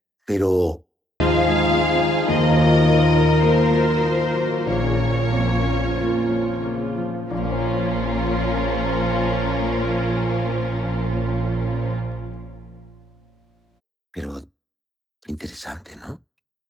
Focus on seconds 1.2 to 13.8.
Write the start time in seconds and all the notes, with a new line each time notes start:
Already playing: G#2 D#3 F3 G#3 D#4 F4 F5
1.20 G#3 D#4 F4 G#4
1.46 G#3 D#4
1.72 G#3 C4
2.00 D#3 D#4
2.27 D#2 D#3 F3 A#4 D#5
2.56 F#3 A#3
2.84 A#2 A#3 D#4
3.13 D#4 F4
3.41 A#3 D#4 F4 A#4 C5
3.72 F#3 F4
4.02 F3 A#3 D#4
4.33 F#3 A#3
4.64 A#1 A#2 C#3 C#4 F4 A#4 C#5
4.69 F3
4.97 F3
5.29 F2 A#3
5.61 C#4
5.95 A#3 C#4 F4
6.28 F3 C#4
6.62 C#3 A#3
6.97 F3
7.30 A#1 A#2 F3 A#3 C#4 F4 A#4
7.38 A#2 A#3
7.44 A#3 C#4
7.52 C#4 F4
7.58 F4 C#5
7.67 C#5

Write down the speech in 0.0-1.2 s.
pero,